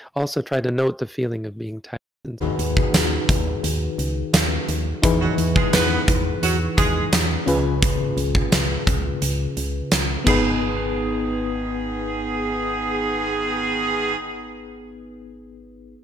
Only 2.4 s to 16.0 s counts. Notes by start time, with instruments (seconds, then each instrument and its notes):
Already playing: fm electric piano D#3 D#4 F#4 G#4 B4
2.59 fm bass D#2, closed hi-hat
2.77 kick
2.93 fm bass D#2, snare, closed hi-hat, tambourine
3.29 fm bass D#2, kick, closed hi-hat
3.64 fm bass D#2, closed hi-hat
3.98 fm bass C#2, closed hi-hat
4.33 fm bass D#2, snare, closed hi-hat, tambourine
4.68 fm bass D#2, closed hi-hat
5.02 fm bass E2, fm electric piano E3 D#4 E4 G#4 B4, kick, closed hi-hat
5.21 horn section F#3 F#4
5.38 fm bass E2, closed hi-hat
5.56 horn section G#3 G#4, kick
5.73 fm bass E2, horn section B3 B4, snare, closed hi-hat, tambourine
6.08 fm bass E2, kick, closed hi-hat
6.43 fm bass E2, horn section F#3 F#4, closed hi-hat
6.78 fm bass D#2, horn section G#3 G#4, kick, closed hi-hat
7.12 fm bass E2, snare, closed hi-hat, tambourine
7.46 fm bass C#2, fm electric piano C#3 C#4 F4 G#4 B4, closed hi-hat
7.82 kick, closed hi-hat
8.17 fm bass C#2, closed hi-hat
8.35 kick
8.52 fm bass C#2, snare, closed hi-hat, tambourine
8.87 fm bass C#2, kick, closed hi-hat
9.22 fm bass C#2, closed hi-hat
9.57 fm bass C#2, closed hi-hat
9.91 fm bass C#2, snare, closed hi-hat, tambourine
10.24 fm electric piano G#1 B3 D#4 G#4, fm bass G#1, horn section D#3 B3 G#4, kick, crash
10.29 fm electric piano B4